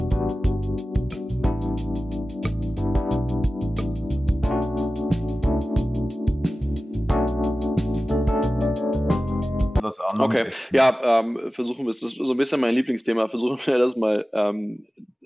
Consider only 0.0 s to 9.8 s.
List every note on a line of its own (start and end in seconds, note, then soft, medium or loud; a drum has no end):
0.00 0.11 G3 loud
0.00 0.12 B3 medium
0.00 0.12 D4 medium
0.00 0.13 F#4 loud
0.10 0.27 A1 medium
0.10 1.08 G3 medium
0.10 1.08 B3 medium
0.10 1.09 D4 medium
0.10 1.09 F#4 medium
0.10 kick medium
0.10 closed hi-hat medium
0.29 closed hi-hat soft
0.44 0.73 G1 medium
0.44 kick medium
0.44 closed hi-hat medium
0.63 closed hi-hat soft
0.78 closed hi-hat medium
0.95 1.09 B1 medium
0.95 kick medium
0.95 closed hi-hat soft
1.10 muted fingered electric bass stroke soft
1.10 cross-stick medium
1.10 closed hi-hat medium
1.29 1.43 B1 medium
1.29 closed hi-hat soft
1.44 2.28 A1 medium
1.44 2.51 G3 medium
1.44 2.51 B3 medium
1.44 2.52 D4 medium
1.44 2.52 E4 medium
1.44 kick medium
1.44 closed hi-hat medium
1.61 closed hi-hat soft
1.77 closed hi-hat medium
1.95 closed hi-hat soft
2.11 closed hi-hat medium
2.29 closed hi-hat medium
2.43 2.72 A1 medium
2.43 cross-stick medium
2.43 closed hi-hat medium
2.62 closed hi-hat soft
2.77 2.93 G1 medium
2.77 2.90 G3 medium
2.77 2.90 B3 medium
2.77 2.91 D4 medium
2.77 2.91 E4 medium
2.77 closed hi-hat medium
2.95 3.91 G3 medium
2.95 3.92 B3 medium
2.95 3.92 D4 medium
2.95 3.92 E4 medium
2.95 kick medium
2.95 closed hi-hat soft
3.11 3.39 B1 medium
3.11 closed hi-hat medium
3.29 closed hi-hat soft
3.44 kick medium
3.44 closed hi-hat medium
3.61 4.03 A1 medium
3.61 closed hi-hat soft
3.76 cross-stick medium
3.76 closed hi-hat medium
3.95 closed hi-hat soft
4.10 4.44 C#2 medium
4.10 closed hi-hat medium
4.28 kick medium
4.28 closed hi-hat soft
4.43 5.00 B1 loud
4.43 5.16 A3 loud
4.43 5.17 C#4 loud
4.43 5.17 D4 medium
4.43 4.51 F4 medium
4.43 kick loud
4.43 closed hi-hat medium
4.51 5.20 F#4 loud
4.62 closed hi-hat soft
4.77 closed hi-hat medium
4.95 closed hi-hat medium
5.10 5.38 A1 medium
5.10 snare medium
5.28 closed hi-hat soft
5.43 5.59 C#2 medium
5.43 6.40 A3 medium
5.43 6.40 C#4 medium
5.43 6.41 D4 medium
5.43 6.41 E4 medium
5.43 kick medium
5.43 closed hi-hat medium
5.61 closed hi-hat soft
5.76 6.05 B1 medium
5.76 kick medium
5.76 closed hi-hat medium
5.95 closed hi-hat soft
6.10 closed hi-hat medium
6.27 6.41 D2 medium
6.27 kick medium
6.27 closed hi-hat soft
6.43 muted fingered electric bass stroke soft
6.43 snare medium
6.61 6.74 C#2 medium
6.61 closed hi-hat soft
6.76 closed hi-hat medium
6.94 7.10 A1 medium
6.94 closed hi-hat soft
7.09 7.66 B1 loud
7.09 7.82 A3 loud
7.09 7.83 C#4 medium
7.09 7.83 D4 medium
7.09 7.83 F#4 loud
7.09 kick loud
7.09 closed hi-hat medium
7.27 closed hi-hat soft
7.44 closed hi-hat medium
7.61 closed hi-hat medium
7.77 8.04 A1 medium
7.77 snare medium
7.94 snare soft
7.94 closed hi-hat soft
8.08 8.25 C#2 medium
8.08 8.22 A3 medium
8.08 8.22 C#4 medium
8.08 8.23 D4 medium
8.08 8.23 A4 medium
8.08 closed hi-hat medium
8.27 9.09 A3 medium
8.27 9.09 C#4 medium
8.27 9.10 D4 medium
8.27 9.10 A4 medium
8.27 kick medium
8.27 closed hi-hat soft
8.43 8.71 B1 medium
8.43 8.60 B4 medium
8.43 closed hi-hat medium
8.61 8.76 D5 medium
8.61 closed hi-hat soft
8.76 8.94 C#5 medium
8.76 closed hi-hat medium
8.93 9.07 D2 medium
8.93 9.26 B4 medium
8.93 closed hi-hat soft
9.09 9.66 F1 medium
9.09 9.63 G#3 medium
9.09 9.64 C4 medium
9.09 9.64 D#4 medium
9.09 9.64 G4 medium
9.09 9.41 C6 medium
9.09 snare medium
9.27 closed hi-hat soft
9.42 9.73 D#5 medium
9.42 closed hi-hat medium
9.59 kick medium
9.59 closed hi-hat soft
9.75 9.80 E2 medium
9.75 9.80 G3 loud
9.75 9.80 B3 loud
9.75 9.80 D4 loud
9.75 kick loud
9.75 closed hi-hat medium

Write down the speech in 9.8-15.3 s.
das an? Okay, ja, ähm, versuchen wir es, das ist so ein bisschen mein Lieblingsthema, versuchen wir das mal ähm,